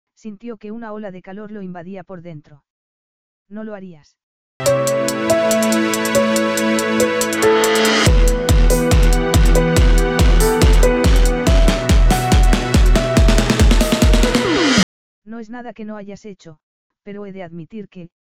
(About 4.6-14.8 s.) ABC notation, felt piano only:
X:1
M:4/4
L:1/8
Q:"Swing 16ths" 1/4=141
K:Ador
V:1 name="Felt piano"
^c3 e4 c- | ^c3 B z A3 | B3 B4 B- | B3 A z B3 |
e3 f4 e- | e3 ^d z B z2 |]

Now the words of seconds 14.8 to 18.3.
No es nada que no hayas hecho, pero he de admitir que,